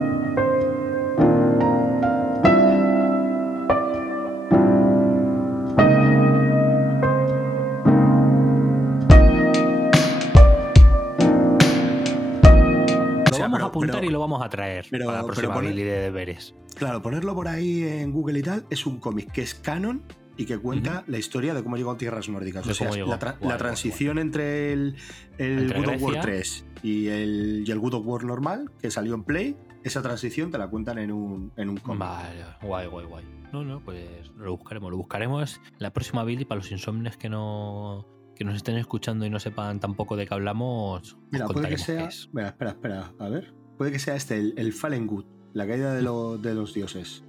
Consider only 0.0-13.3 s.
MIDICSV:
0, 0, Header, 1, 4, 480
1, 0, Start_track
1, 0, Tempo, 833333
1, 1401, Time_signature, 4, 2, 24, 8
1, 7662, End_track
2, 0, Start_track
2, 0, Title_t, "Upright piano"
2, 0, Program_c, 0, 0
2, 0, Note_on_c, 0, 75, 90
2, 183, Note_off_c, 0, 75, 0
2, 214, Note_on_c, 0, 72, 67
2, 1384, Note_off_c, 0, 72, 0
2, 1411, Note_on_c, 0, 76, 100
2, 2103, Note_off_c, 0, 76, 0
2, 2129, Note_on_c, 0, 74, 69
2, 3302, Note_off_c, 0, 74, 0
2, 3333, Note_on_c, 0, 75, 91
2, 4024, Note_off_c, 0, 75, 0
2, 4046, Note_on_c, 0, 72, 67
2, 5221, Note_off_c, 0, 72, 0
2, 5249, Note_on_c, 0, 75, 90
2, 5942, Note_off_c, 0, 75, 0
2, 5970, Note_on_c, 0, 74, 71
2, 7142, Note_off_c, 0, 74, 0
2, 7169, Note_on_c, 0, 75, 89
2, 7662, Note_off_c, 0, 75, 0
2, 7662, End_track
3, 0, Start_track
3, 0, Title_t, "Felt piano"
3, 0, Program_c, 1, 0
3, 0, Control_c, 1, 64, 127
3, 0, Note_on_c, 1, 50, 63
3, 0, Note_on_c, 1, 51, 66
3, 0, Note_on_c, 1, 58, 66
3, 0, Note_on_c, 1, 60, 63
3, 0, Note_on_c, 1, 65, 80
3, 319, Note_off_c, 1, 51, 0
3, 321, Note_off_c, 1, 58, 0
3, 324, Note_off_c, 1, 60, 0
3, 326, Note_off_c, 1, 50, 0
3, 329, Note_off_c, 1, 65, 0
3, 677, Note_on_c, 1, 51, 72
3, 683, Note_on_c, 1, 58, 64
3, 687, Note_on_c, 1, 60, 60
3, 693, Note_on_c, 1, 62, 64
3, 698, Note_on_c, 1, 65, 82
3, 925, Note_on_c, 1, 82, 71
3, 1146, Note_off_c, 1, 82, 0
3, 1167, Note_on_c, 1, 77, 73
3, 1321, Note_off_c, 1, 51, 0
3, 1324, Note_off_c, 1, 58, 0
3, 1326, Note_off_c, 1, 60, 0
3, 1329, Note_off_c, 1, 62, 0
3, 1331, Note_off_c, 1, 65, 0
3, 1387, Note_off_c, 1, 77, 0
3, 1401, Note_on_c, 1, 64, 68
3, 1404, Note_on_c, 1, 55, 59
3, 1408, Control_c, 1, 64, 0
3, 1410, Note_on_c, 1, 60, 63
3, 1413, Note_on_c, 1, 62, 58
3, 1419, Note_on_c, 1, 65, 73
3, 1521, Control_c, 1, 64, 127
3, 2243, Note_off_c, 1, 64, 0
3, 2245, Note_off_c, 1, 55, 0
3, 2248, Note_off_c, 1, 60, 0
3, 2249, Note_off_c, 1, 62, 0
3, 2252, Note_off_c, 1, 65, 0
3, 2596, Note_on_c, 1, 64, 68
3, 2601, Note_on_c, 1, 55, 67
3, 2606, Note_on_c, 1, 60, 65
3, 2612, Note_on_c, 1, 62, 64
3, 2614, Note_on_c, 1, 65, 79
3, 3240, Note_off_c, 1, 64, 0
3, 3243, Note_off_c, 1, 55, 0
3, 3245, Note_off_c, 1, 60, 0
3, 3248, Note_off_c, 1, 62, 0
3, 3250, Note_off_c, 1, 65, 0
3, 3323, Note_on_c, 1, 48, 52
3, 3328, Control_c, 1, 64, 0
3, 3328, Note_on_c, 1, 56, 68
3, 3333, Note_on_c, 1, 58, 67
3, 3337, Note_on_c, 1, 60, 63
3, 3341, Note_on_c, 1, 63, 81
3, 3362, Note_on_c, 1, 49, 67
3, 3370, Note_off_c, 1, 48, 0
3, 3445, Control_c, 1, 64, 127
3, 4167, Note_off_c, 1, 56, 0
3, 4169, Note_off_c, 1, 58, 0
3, 4171, Note_off_c, 1, 60, 0
3, 4173, Note_off_c, 1, 63, 0
3, 4184, Note_off_c, 1, 49, 0
3, 4522, Note_on_c, 1, 49, 71
3, 4525, Note_on_c, 1, 56, 59
3, 4531, Note_on_c, 1, 58, 63
3, 4534, Note_on_c, 1, 60, 66
3, 4539, Note_on_c, 1, 63, 79
3, 5164, Note_off_c, 1, 49, 0
3, 5165, Note_off_c, 1, 56, 0
3, 5168, Note_off_c, 1, 58, 0
3, 5169, Note_off_c, 1, 60, 0
3, 5172, Note_off_c, 1, 63, 0
3, 5237, Note_on_c, 1, 51, 64
3, 5242, Note_on_c, 1, 53, 63
3, 5247, Control_c, 1, 64, 0
3, 5247, Note_on_c, 1, 58, 61
3, 5251, Note_on_c, 1, 60, 64
3, 5256, Note_on_c, 1, 63, 78
3, 5360, Control_c, 1, 64, 127
3, 6081, Note_off_c, 1, 51, 0
3, 6084, Note_off_c, 1, 53, 0
3, 6086, Note_off_c, 1, 58, 0
3, 6088, Note_off_c, 1, 60, 0
3, 6091, Note_off_c, 1, 63, 0
3, 6442, Note_on_c, 1, 62, 72
3, 6445, Note_on_c, 1, 53, 65
3, 6449, Note_on_c, 1, 58, 56
3, 6454, Note_on_c, 1, 60, 69
3, 6458, Note_on_c, 1, 63, 77
3, 7083, Note_off_c, 1, 62, 0
3, 7085, Note_off_c, 1, 53, 0
3, 7087, Note_off_c, 1, 58, 0
3, 7090, Note_off_c, 1, 60, 0
3, 7091, Note_off_c, 1, 63, 0
3, 7163, Note_on_c, 1, 51, 69
3, 7166, Note_on_c, 1, 53, 64
3, 7171, Note_on_c, 1, 58, 57
3, 7175, Note_on_c, 1, 60, 62
3, 7180, Note_on_c, 1, 63, 72
3, 7662, Note_off_c, 1, 51, 0
3, 7662, Note_off_c, 1, 53, 0
3, 7662, Note_off_c, 1, 58, 0
3, 7662, Note_off_c, 1, 60, 0
3, 7662, Note_off_c, 1, 63, 0
3, 7662, End_track
4, 0, Start_track
4, 0, Title_t, "Drums"
4, 5241, Note_on_c, 9, 36, 100
4, 5248, Note_on_c, 9, 42, 69
4, 5298, Note_off_c, 9, 36, 0
4, 5305, Note_off_c, 9, 42, 0
4, 5497, Note_on_c, 9, 42, 62
4, 5555, Note_off_c, 9, 42, 0
4, 5721, Note_on_c, 9, 26, 84
4, 5724, Note_on_c, 9, 38, 108
4, 5727, Note_on_c, 9, 54, 66
4, 5739, Note_on_c, 9, 42, 85
4, 5778, Note_off_c, 9, 26, 0
4, 5782, Note_off_c, 9, 38, 0
4, 5785, Note_off_c, 9, 54, 0
4, 5796, Note_off_c, 9, 42, 0
4, 5882, Note_on_c, 9, 42, 49
4, 5939, Note_off_c, 9, 42, 0
4, 5961, Note_on_c, 9, 36, 89
4, 5970, Note_on_c, 9, 42, 61
4, 6019, Note_off_c, 9, 36, 0
4, 6028, Note_off_c, 9, 42, 0
4, 6195, Note_on_c, 9, 42, 70
4, 6198, Note_on_c, 9, 36, 82
4, 6253, Note_off_c, 9, 42, 0
4, 6256, Note_off_c, 9, 36, 0
4, 6454, Note_on_c, 9, 42, 57
4, 6512, Note_off_c, 9, 42, 0
4, 6683, Note_on_c, 9, 26, 86
4, 6683, Note_on_c, 9, 54, 75
4, 6687, Note_on_c, 9, 38, 105
4, 6688, Note_on_c, 9, 42, 83
4, 6741, Note_off_c, 9, 26, 0
4, 6741, Note_off_c, 9, 54, 0
4, 6744, Note_off_c, 9, 38, 0
4, 6746, Note_off_c, 9, 42, 0
4, 6946, Note_on_c, 9, 42, 68
4, 7004, Note_off_c, 9, 42, 0
4, 7162, Note_on_c, 9, 36, 108
4, 7169, Note_on_c, 9, 42, 78
4, 7220, Note_off_c, 9, 36, 0
4, 7227, Note_off_c, 9, 42, 0
4, 7419, Note_on_c, 9, 42, 62
4, 7477, Note_off_c, 9, 42, 0
4, 7640, Note_on_c, 9, 26, 86
4, 7643, Note_on_c, 9, 38, 106
4, 7662, Note_off_c, 9, 26, 0
4, 7662, Note_off_c, 9, 38, 0
4, 7662, End_track
0, 0, End_of_file